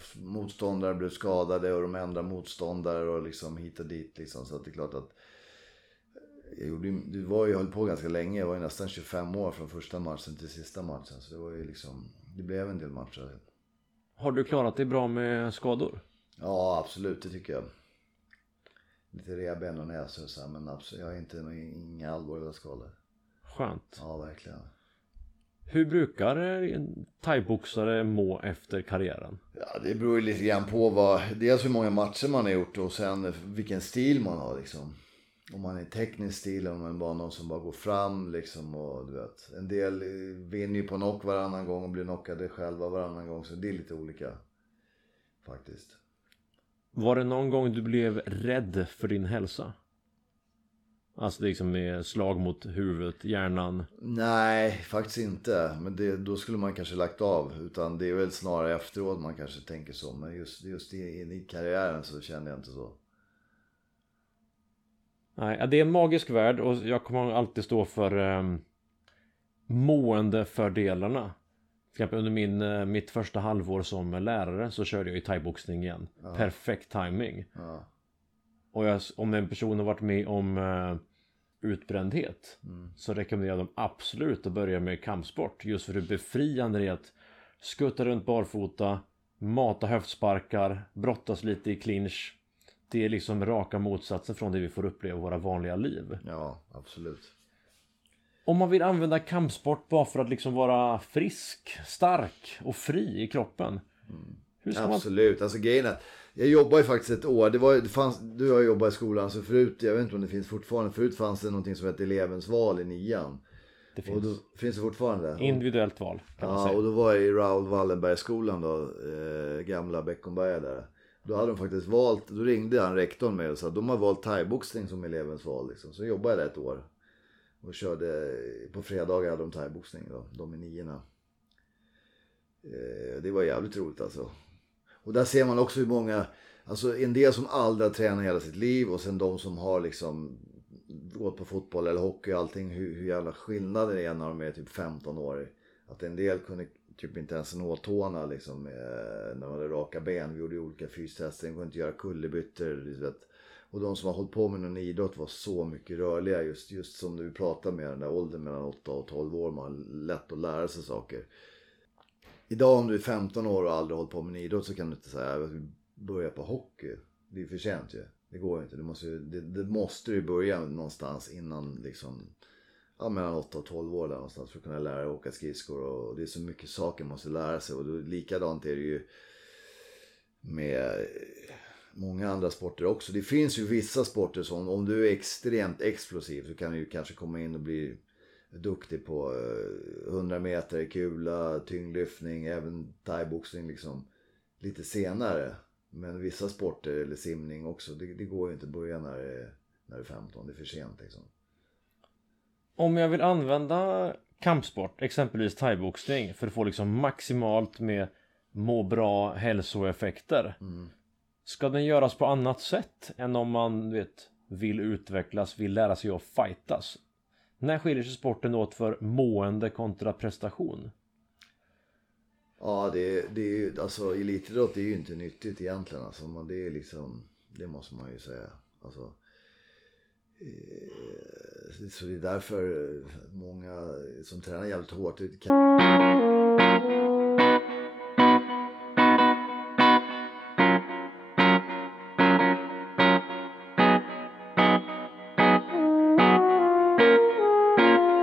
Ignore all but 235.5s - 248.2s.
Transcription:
Already playing: C#4
235.78 F#3 C#4 F4 A#4
236.00 F#3 C#4 F4 A#4
236.19 A#3
236.58 F#3 C#4 F4 A#4
236.80 B3
237.38 B3 D#4 F#4 B4
238.18 B3 D#4 F#4 B4
238.97 B3 D#4 F#4 B4
239.18 B3 D#4 F#4 B4
239.78 B3 D#4 F#4 B4
240.58 F#3 C#4 F4 A#4
241.38 F#3 C#4 F4 A#4
242.19 F#3 C#4 F4 A#4
242.39 F#3 C#4 F4 A#4
242.98 F#3 C#4 F4 A#4
243.78 F#3 B3 D#4 G#4
244.57 F#3 B3 D#4 G#4
245.38 F#3 B3 D#4 G#4
245.72 F4
245.79 D#4
246.18 F#3 B3 D#4 F#4 G#4
246.59 F4
246.98 A#3 C#4 F4 A#4
247.33 A#4
247.39 G#4
247.77 A#3 C#4 F4 A#4

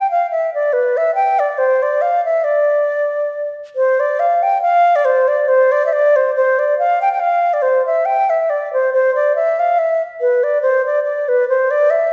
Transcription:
0.11 F5
0.31 E5
0.54 D5
0.73 B4
0.97 E5
1.15 G5
1.39 D5
1.58 C5
1.83 D5
2.02 F5
2.25 E5
2.44 D5
3.76 C5
4.00 D5
4.20 F5
4.43 G5
4.62 F5
4.96 D5
5.05 C5
5.28 D5
5.48 C5
5.72 D5
5.86 E5
5.93 D5
6.16 C5
6.36 C5
6.59 D5
6.79 F5
7.02 G5
7.12 G5
7.20 F5
7.53 D5
7.62 C5
7.86 E5
8.06 G5
8.30 E5
8.50 D5
8.73 C5
8.93 C5
9.15 D5
9.36 E5
9.59 F5
9.79 E5
10.21 B4
10.44 D5
10.62 C5
10.86 D5
11.04 D5
11.28 B4
11.49 C5
11.71 D5
11.90 E5

